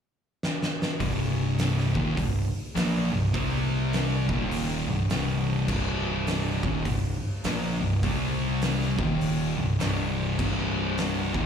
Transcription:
0.43 snare
0.63 snare
0.82 snare
0.99 C1 C2 G2 C3, kick, open hi-hat
1.59 snare, open hi-hat
1.78 snare
1.93 D#1 D#2 A#2 D#3, kick
2.16 C1 C2 G2, kick, open hi-hat
2.75 A#1 A#2 F3 A#3, snare, open hi-hat
3.11 C1 C2 G2
3.34 C2 C3 G3 C4, kick, open hi-hat
3.93 snare, open hi-hat
4.28 D#1 D#2 A#2 D#3, kick
4.51 open hi-hat
4.87 C1 C2 G2
5.10 C1 C2 G2 C3, snare, open hi-hat
5.68 C1 C2 G2 C3, kick, crash
6.27 snare, open hi-hat
6.63 D#1 D#2 A#2 D#3, kick
6.85 C1 C2 G2, kick, open hi-hat
7.44 A#1 A#2 F3 A#3, snare, open hi-hat
7.80 C1 C2 G2
8.03 C2 C3 G3 C4, kick, open hi-hat
8.62 snare, open hi-hat
8.82 snare
8.98 D#1 D#2 A#2 D#3, kick
9.21 open hi-hat
9.58 C1 C2 G2
9.80 C1 C2 G2 C3, snare, open hi-hat
10.38 C1 C2 G2 C3, kick, crash
10.98 snare, open hi-hat
11.33 D#1 D#2 A#2 D#3, kick

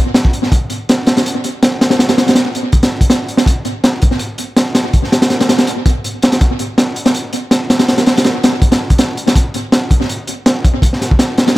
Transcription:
0.14 snare, closed hi-hat
0.25 kick
0.33 closed hi-hat
0.43 snare
0.52 kick, closed hi-hat
0.70 closed hi-hat
0.89 snare, closed hi-hat
1.07 snare, closed hi-hat
1.17 snare, closed hi-hat
1.26 closed hi-hat
1.44 closed hi-hat
1.63 snare, closed hi-hat
1.81 snare, closed hi-hat
1.90 snare, closed hi-hat
1.99 snare, closed hi-hat
2.09 snare, closed hi-hat
2.18 snare, closed hi-hat
2.28 snare, closed hi-hat
2.35 snare, closed hi-hat
2.55 closed hi-hat
2.72 kick, closed hi-hat
2.83 snare, closed hi-hat
3.01 kick, closed hi-hat
3.10 snare, closed hi-hat
3.29 closed hi-hat
3.37 snare, closed hi-hat
3.46 kick, closed hi-hat
3.65 closed hi-hat
3.84 snare, closed hi-hat
4.02 kick, closed hi-hat
4.11 snare
4.19 closed hi-hat
4.38 closed hi-hat
4.57 snare, closed hi-hat
4.75 snare, closed hi-hat
4.93 kick, closed hi-hat
5.04 snare
5.12 snare, closed hi-hat
5.22 snare, closed hi-hat
5.30 snare, closed hi-hat
5.41 snare, closed hi-hat
5.49 snare, closed hi-hat
5.58 snare, closed hi-hat
5.67 closed hi-hat
5.86 kick, closed hi-hat
6.04 closed hi-hat
6.22 snare, closed hi-hat
6.32 snare, closed hi-hat
6.41 kick, closed hi-hat
6.59 closed hi-hat
6.78 snare, closed hi-hat
6.96 closed hi-hat
7.06 snare, closed hi-hat
7.15 closed hi-hat
7.33 closed hi-hat
7.51 snare, closed hi-hat
7.70 snare, closed hi-hat
7.79 snare, closed hi-hat
7.88 snare, closed hi-hat
7.98 snare, closed hi-hat
8.06 snare, closed hi-hat
8.17 snare, closed hi-hat
8.24 snare, closed hi-hat
8.44 snare, closed hi-hat
8.62 kick, closed hi-hat
8.72 snare, closed hi-hat
8.90 kick, closed hi-hat
8.98 snare, closed hi-hat
9.17 closed hi-hat
9.27 snare, closed hi-hat
9.36 kick, closed hi-hat
9.54 closed hi-hat
9.72 snare, closed hi-hat
9.91 kick, closed hi-hat
10.01 snare
10.09 closed hi-hat
10.27 closed hi-hat
10.46 snare, closed hi-hat
10.65 kick, closed hi-hat
10.82 kick, closed hi-hat
10.93 snare
11.01 snare, closed hi-hat
11.11 kick
11.19 snare, closed hi-hat
11.38 snare, closed hi-hat
11.48 snare, closed hi-hat

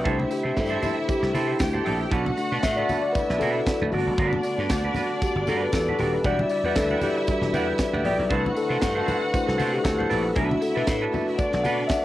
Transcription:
0.04 C2 E3 A3 C4 D4 E4 G4 A4 C5 E5, kick, closed hi-hat, muted conga
0.19 muted clean electric guitar stroke, high conga
0.30 G4, muted clean electric guitar stroke, open hi-hat, tambourine
0.43 C3 E4 A4 C5
0.55 G2, muted clean electric guitar stroke, kick, snare, closed hi-hat, tambourine
0.59 A4
0.70 E4 A4 C5, muted conga
0.81 E4 A4 C5, open hi-hat, tambourine, high conga, low conga
0.96 muted clean electric guitar stroke
1.07 G4, muted clean electric guitar stroke, kick, closed hi-hat, tambourine
1.22 C2, muted clean electric guitar stroke, snare, muted conga
1.33 C3 E4 A4 C5, open hi-hat, tambourine, high conga
1.48 E4 A4 C5
1.59 D2 G4 G5, muted clean electric guitar stroke, kick, snare, closed hi-hat, tambourine
1.73 E4 A4 C5, muted conga, low conga
1.85 A#1 E4 A4 D5, open hi-hat, low conga
2.00 muted clean electric guitar stroke
2.11 B1 D3 A3 B3 D4 F#4 A4 B4 F#5, kick, closed hi-hat, tambourine, muted conga
2.26 muted clean electric guitar stroke, muted conga, high conga
2.37 A3 D4 F#4, muted clean electric guitar stroke, open hi-hat, tambourine
2.52 B2 D4 A4 B4
2.61 A2 E5 F#5, muted clean electric guitar stroke, kick, snare, closed hi-hat, tambourine
2.76 D4 A4 B4 D5, muted conga
2.88 D4 A4 B4, open hi-hat, tambourine, high conga, low conga
3.02 D5, muted clean electric guitar stroke
3.12 E4 B4 E5, muted clean electric guitar stroke, kick, closed hi-hat, tambourine, muted conga
3.29 B1 D4 A4 B4, snare, muted conga
3.39 B2 D4 A4 B4, open hi-hat, tambourine, high conga
3.56 muted clean electric guitar stroke
3.66 muted clean electric guitar stroke, kick, snare, closed hi-hat, tambourine
3.81 D2 D4 A4 B4, muted conga, low conga
3.91 G1 G3 A3 B3 D4 F#4 D5, open hi-hat, tambourine, low conga
4.07 F#1, muted clean electric guitar stroke
4.18 G1 D4 F#4 B4, kick, closed hi-hat, muted conga
4.33 muted clean electric guitar stroke, muted conga, high conga
4.43 muted clean electric guitar stroke, open hi-hat, tambourine
4.58 G2 D4 F#4 B4
4.69 D2, muted clean electric guitar stroke, kick, snare, closed hi-hat, tambourine, muted conga
4.84 D4 F#4 B4, muted conga
4.94 D4 F#4 B4, open hi-hat, tambourine, high conga, low conga
5.10 muted clean electric guitar stroke
5.21 G4, kick, closed hi-hat, tambourine
5.35 G1, muted clean electric guitar stroke, muted conga
5.47 G2 D4 F#4 A4 B4, open hi-hat, tambourine, high conga
5.62 B4, muted clean electric guitar stroke
5.72 E2 A4, muted clean electric guitar stroke, kick, snare, closed hi-hat, tambourine, muted conga
5.88 D4 F#4 B4, low conga
5.99 D#1 D4 F#4 G4 D5, open hi-hat, tambourine, low conga
6.14 B4, muted clean electric guitar stroke
6.24 E1 E3 G3 D4 E4 F#4 G4 D5 E5 F#5, kick, closed hi-hat, tambourine, muted conga
6.39 muted clean electric guitar stroke, muted conga, high conga
6.50 D5, muted clean electric guitar stroke, open hi-hat, tambourine
6.64 E2 G4 B4 D5 F#5
6.76 D2 A4, muted clean electric guitar stroke, kick, snare, closed hi-hat, tambourine
6.91 G4 D5 F#5, muted conga
7.02 G4 D5 F#5, open hi-hat, tambourine, high conga, low conga
7.17 muted clean electric guitar stroke
7.27 G3 D4 F#4, kick, closed hi-hat, tambourine, muted conga
7.41 E1, muted clean electric guitar stroke, snare, muted conga
7.53 E2 G4 B4 D5 F#5, open hi-hat, tambourine, high conga
7.68 muted clean electric guitar stroke
7.78 muted clean electric guitar stroke, kick, snare, closed hi-hat, tambourine, muted conga
7.93 D2 G4 D5 F#5, muted conga, low conga
8.04 A#1 G4 D5 G5, open hi-hat, low conga
8.19 B1, muted clean electric guitar stroke
8.29 C2 G3 A3 C4 D4 E4 F#4 A4 B4 C5 F#5, kick, closed hi-hat
8.44 muted clean electric guitar stroke, muted conga, high conga
8.55 A4, muted clean electric guitar stroke, open hi-hat, tambourine
8.69 C3 E4 A4 C5
8.81 G2, muted clean electric guitar stroke, kick, snare, closed hi-hat, tambourine
8.95 E4 A4 C5, muted conga
9.05 E4 A4 B4 C5, open hi-hat, tambourine, high conga, low conga
9.21 muted clean electric guitar stroke
9.34 A3 D4 E4 C5, kick, closed hi-hat, tambourine, muted conga
9.46 C2 A4, muted clean electric guitar stroke, snare, muted conga
9.58 C3 E4 A4 C5, open hi-hat, tambourine, high conga
9.73 G4, muted clean electric guitar stroke
9.83 D2 A4, muted clean electric guitar stroke, kick, snare, closed hi-hat, tambourine, muted conga
9.98 E4 A4 C5, muted conga, low conga
10.09 A#1 E4 A4 B4 D5, open hi-hat, tambourine, low conga
10.24 A4, muted clean electric guitar stroke
10.35 B1 D3 A3 B3 D4 E4 F#4 A4 B4 E5, kick, closed hi-hat, muted conga
10.50 muted clean electric guitar stroke, muted conga, high conga
10.61 A4, muted clean electric guitar stroke, open hi-hat, tambourine
10.75 B2 D4 A4 B4
10.87 A2, kick, snare, closed hi-hat, tambourine
11.02 D4 A4 B4
11.13 D4 A4 B4, open hi-hat, tambourine, high conga, low conga
11.27 muted clean electric guitar stroke
11.37 D4 D5, kick, closed hi-hat, tambourine
11.52 B1, muted clean electric guitar stroke, snare, muted conga
11.64 B2 D4 A4 B4 F#5, open hi-hat, tambourine, high conga
11.80 muted clean electric guitar stroke
11.87 E5, muted clean electric guitar stroke, kick, snare, closed hi-hat, tambourine, muted conga

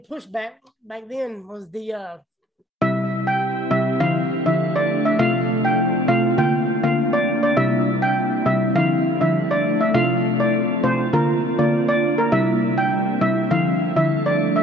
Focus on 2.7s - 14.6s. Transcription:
2.81 C3 G3 C4 E4 G4 E5
3.27 G5
3.70 C3 G3 E4 E5
4.00 D3 F3 A3 D4 E4 A4 F5
4.45 D3 F3 E4 E5
4.76 D5
5.05 E5
5.19 C3 A3 C4 F4 F5
5.65 G5
6.08 C3 A3 F4 F5
6.38 D3 A#3 D4 F4 G5
6.83 D3 A#3 F4 F5
7.13 D5
7.43 D5
7.56 C3 G3 C4 E4 E5
8.02 G5
8.46 C3 G3 E4 E5
8.75 D3 F3 A3 D4 E4 A4 F5
9.21 D3 F3 E4 E5
9.51 D5
9.81 E5
9.94 C3 A3 C4 F4 F5
10.40 D5
10.83 C3 A3 F4 C5
11.13 D3 A#3 D4 F4 A#4
11.58 D3 A#3 F4 D5
11.88 D5
12.18 A#4
12.32 C3 G3 C4 E4 E5
12.78 G5
13.21 C3 G3 E4 E5
13.50 D3 F3 A3 D4 E4 A4 F5
13.96 D3 F3 E4 E5
14.26 D5
14.56 E5

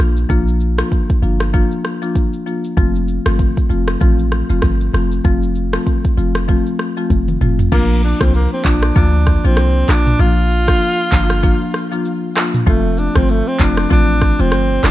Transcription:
0.00 A#1 F3 A#3 D4 F4, cross-stick
0.17 shaker
0.29 A#1 F3 A#3 D4 F4, kick, shaker
0.48 shaker
0.60 shaker
0.78 F3 A#3 D4 F4, cross-stick, shaker
0.92 kick, shaker
1.10 kick, shaker
1.22 G1 F3 A#3 D4 F4, shaker
1.40 cross-stick, shaker
1.53 F3 A#3 D4 F4, kick, shaker
1.72 shaker
1.85 cross-stick, shaker
2.02 F3 A#3 D4 F4, shaker
2.15 kick, shaker
2.33 shaker
2.46 F3 A#3 D4 F4, shaker
2.64 shaker
2.77 F1 F3 A3 C4 F4, kick, shaker
2.96 shaker
3.08 shaker
3.26 G1 F3 A3 C4 F4, cross-stick, shaker
3.39 kick, shaker
3.57 kick, shaker
3.70 F1 F3 A3 C4 F4, shaker
3.88 cross-stick, shaker
4.01 A1 F3 A3 C4 F4, kick, shaker
4.19 shaker
4.32 cross-stick, shaker
4.50 F1 F3 A3 C4 F4, shaker
4.62 G1, kick, cross-stick, shaker
4.80 shaker
4.93 F1 F3 A3 C4 F4, cross-stick, shaker
5.12 shaker
5.24 F1 F3 A3 C4 F4, kick, shaker
5.43 shaker
5.55 shaker
5.73 F3 A3 C4 F4, cross-stick, shaker
5.87 kick, shaker
6.04 kick, shaker
6.17 F1 F3 A3 C4 F4, shaker
6.35 cross-stick, shaker
6.48 F3 A3 C4 F4, kick, shaker
6.66 shaker
6.79 cross-stick, shaker
6.97 F3 A3 C4 F4, shaker
7.10 F1, kick, high tom, shaker
7.28 mid tom, shaker
7.41 F1 F3 A3 C4 F4, mid tom, shaker
7.59 floor tom, shaker
7.72 A#1 F3 A#3 D4 F4, kick, crash, shaker
8.03 D4, shaker
8.21 C2 F3 A#3 C4 D4 F4, kick, cross-stick, shaker
8.34 A#3, shaker
8.53 C4
8.65 A#1 F3 A#3 D4 F4, kick, clap, open hi-hat, shaker
8.83 cross-stick, shaker
8.95 D2 F3 A#3 D4 F4, kick, shaker
9.27 kick, cross-stick, shaker
9.44 A#1 F3 A#3 C4 D4 F4, shaker
9.57 C2, cross-stick, shaker
9.88 A#1 F3 A#3 D4 F4, cross-stick, clap, open hi-hat, shaker
10.07 mid tom, shaker
10.19 A#1 F3 A#3 D4 F4, shaker
10.50 shaker
10.68 F3 A#3 D4 F4, kick, cross-stick, shaker
10.81 shaker
11.12 G1 F3 A#3 D4 F4, kick, clap, open hi-hat, shaker
11.30 cross-stick, shaker
11.43 F3 A#3 D4 F4, kick, shaker
11.74 cross-stick, shaker
11.92 F3 A#3 D4 F4, shaker
12.05 shaker
12.36 F3 A#3 D4 F4, cross-stick, clap, open hi-hat, shaker
12.54 mid tom, shaker
12.67 F1 F3 A3 C4 F4, kick, shaker
12.98 D4, shaker
13.15 G1 F3 A3 C4 F4, kick, cross-stick, shaker
13.29 A3, shaker
13.48 C4
13.59 F1 F3 A3 C4 D4 F4, kick, clap, open hi-hat, shaker
13.77 cross-stick, shaker
13.90 A1 F3 A3 C4 D4 F4, kick, shaker
14.21 kick, cross-stick, shaker
14.39 F1 F3 A3 C4 F4, shaker
14.52 G1, cross-stick, shaker
14.83 F1 F3 A3 C4 D4 F4, cross-stick, clap, open hi-hat, shaker

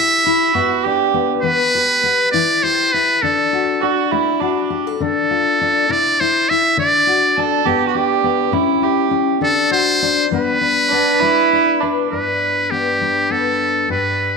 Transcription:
Already playing: C3 E4 G4 E5
0.25 E4
0.54 G2 B3 F#4
0.84 D4 G4
1.14 B3
1.42 E3 B3 B4
1.75 G4
2.03 B3
2.32 E3 E4 D5
2.63 G4 C5
2.93 E4 B4
3.22 D3 D4 A4
3.53 F#4
3.81 D4 F#4
4.11 A3 E4
4.40 D4 F#4
4.70 G4
4.87 A4
5.00 D3 D4 A4
5.31 F4
5.61 D4
5.89 C3 E4 D5
6.20 E4 C5
6.49 E4 E5
6.77 D3 D4 D5
7.07 F#4
7.36 D4 A4
7.65 G2 B3 G4
7.88 F#4
7.95 D4 G4
8.24 B3
8.52 A2 C#4 E4
8.82 E4 G4
9.11 C#4
9.41 D3 D4 A4
9.71 F#4 C5
10.02 D4
10.31 G2 G3 B3 D4 B4
10.61 D4
10.89 B3 D4
11.20 G3 E4
11.53 D4
11.80 D4 B4
12.12 G2 D4 B4
12.71 B3 D4 G4
13.01 G3
13.30 B3 A4
13.89 G2 G4 B4

